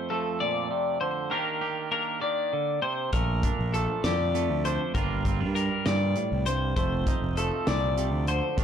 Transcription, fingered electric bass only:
3.13 3.40 A#1 medium
3.59 3.86 A#1 medium
4.04 4.50 F2 medium
4.50 4.77 D2 medium
4.94 5.42 G1 medium
5.41 5.68 G2 medium
5.86 6.14 G2 medium
6.32 6.73 C2 medium
6.76 7.04 F1 medium
7.22 7.50 F1 medium
7.67 8.13 C2 medium
8.13 8.40 D2 medium
8.57 8.63 D#2 medium

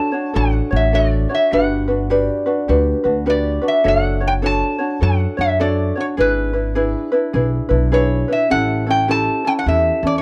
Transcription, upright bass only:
0.36 0.59 A1 loud
0.72 1.24 A1 medium
1.53 2.28 G1 medium
2.69 2.93 D2 medium
3.05 3.57 D2 medium
3.85 4.61 F#1 medium
5.02 5.25 F#2 medium
5.39 5.90 F#2 medium
6.18 6.94 G#1 medium
7.34 7.58 B1 medium
7.71 8.22 B1 medium
8.51 9.27 A1 medium
9.66 9.90 E2 medium
10.03 10.21 E2 medium

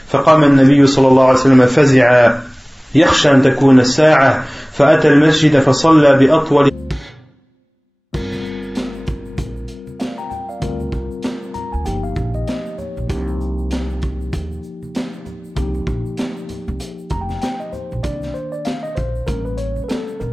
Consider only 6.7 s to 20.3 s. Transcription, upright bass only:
6.70 6.89 D2 medium
8.14 9.38 G1 medium
9.38 9.63 A#1 medium
10.62 10.87 D2 loud
10.93 11.07 C2 medium
11.74 11.83 D2 medium
11.86 12.11 G1 loud
12.17 12.41 A#1 medium
12.97 13.07 A#1 medium
13.10 14.29 C2 loud
14.33 14.58 D#2 medium
15.57 15.82 C2 loud
15.87 16.02 A#1 medium
16.68 16.78 C2 loud
17.11 17.36 F1 medium
17.92 18.02 A#1 medium
18.04 18.29 C2 medium
18.98 19.22 A#1 medium
19.28 19.78 A1 medium
20.21 20.32 A#1 medium

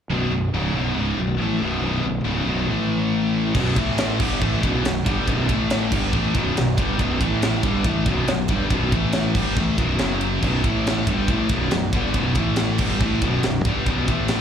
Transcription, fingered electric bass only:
0.10 0.30 B0 medium
0.30 0.51 B0 medium
0.52 0.73 C#1 medium
0.74 0.95 B0 medium
0.96 1.16 C#1 medium
1.17 1.38 B0 medium
1.38 1.59 A1 medium
1.59 1.80 B0 medium
1.82 2.02 B0 loud
2.04 2.23 B0 medium
2.24 2.45 C#1 medium
2.46 2.67 B0 medium
2.67 3.51 A1 medium
3.55 3.75 B0 loud
3.76 4.17 A1 medium
4.20 4.40 G1 medium
4.41 4.62 A1 loud
4.63 4.83 B0 medium
4.84 5.04 B0 medium
5.06 5.26 G1 medium
5.28 5.48 B0 loud
5.49 5.89 A1 medium
5.92 6.12 G1 loud
6.13 6.33 A1 medium
6.35 6.55 B0 medium
6.56 6.76 B0 medium
6.78 6.98 G1 medium
6.99 7.19 B0 loud
7.20 7.61 A1 medium
7.63 7.84 G1 medium
7.85 8.05 A1 medium
8.06 8.26 B0 medium
8.27 8.48 B0 medium
8.49 8.70 G1 medium
8.70 8.91 B0 loud
8.92 9.32 A1 medium
9.36 9.56 G1 medium
9.56 9.77 A1 medium
9.77 9.98 B0 medium
10.00 10.40 F#1 medium
10.42 10.63 B0 loud
10.65 11.05 A1 medium
11.07 11.27 G1 medium
11.28 11.48 A1 medium
11.49 11.70 B0 loud
11.73 11.92 B0 medium
11.93 12.13 G1 medium
12.14 12.35 B0 loud
12.35 12.76 A1 loud
12.79 12.99 G1 loud
13.00 13.20 A1 medium
13.22 13.42 B0 loud
13.45 13.64 B0 medium
13.65 13.85 G1 medium
13.87 14.07 B0 loud
14.09 14.40 A1 medium

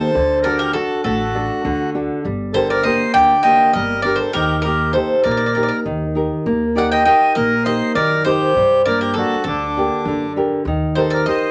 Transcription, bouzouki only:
0.00 0.47 C5 medium
0.44 0.59 D5 medium
0.59 0.73 A#4 medium
0.73 1.02 A4 medium
1.04 1.91 A4 medium
2.54 2.69 C5 medium
2.70 2.83 D5 medium
2.83 3.12 D#5 medium
3.14 3.42 G5 loud
3.43 3.72 G5 loud
3.73 4.02 D#5 medium
4.02 4.18 D5 medium
4.16 4.32 C5 medium
4.33 4.61 A#4 loud
4.62 4.93 A#4 medium
4.93 5.22 C5 medium
5.24 5.30 D5 medium
5.31 5.36 D5 medium
5.37 5.45 D5 medium
5.46 5.54 D5 medium
5.55 5.62 D5 medium
5.63 5.67 D5 medium
5.69 5.76 D5 medium
6.78 6.91 F#5 medium
6.92 7.04 G5 medium
7.05 7.35 G5 medium
7.35 7.63 D#5 medium
7.66 7.95 D#5 medium
7.95 8.23 D5 medium
8.25 8.81 C5 medium
8.85 9.00 D5 medium
9.01 9.13 A#4 medium
9.14 9.43 A4 medium
9.44 10.31 A4 medium
10.95 11.10 C5 medium
11.10 11.25 D5 medium
11.26 11.50 D#5 medium

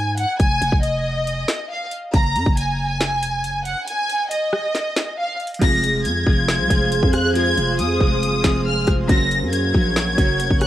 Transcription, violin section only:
0.00 0.14 G#5 medium
0.18 0.36 F#5 medium
0.40 0.81 G#5 loud
0.83 1.66 D#5 medium
1.71 1.89 F5 medium
2.14 2.55 A#5 loud
2.57 3.62 G#5 medium
3.65 3.84 F#5 medium
3.88 4.28 G#5 loud
4.30 5.14 D#5 medium
5.18 5.37 F5 medium
5.62 6.03 A#6 loud
6.05 7.10 G#6 medium
7.14 7.32 F#6 loud
7.36 7.76 G#6 loud
7.79 8.62 D#6 medium
8.67 8.85 F6 medium
9.09 9.50 A#6 loud
9.52 10.57 G#6 medium
10.61 10.67 F#6 medium

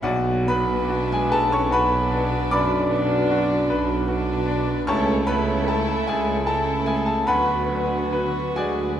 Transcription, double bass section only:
0.01 1.15 B1 medium
1.29 2.36 B1 medium
2.50 3.55 B1 medium
3.70 4.73 B1 medium
4.88 5.93 C#2 medium
6.07 7.12 C#2 medium
7.27 8.40 D2 medium
8.56 8.99 D2 medium

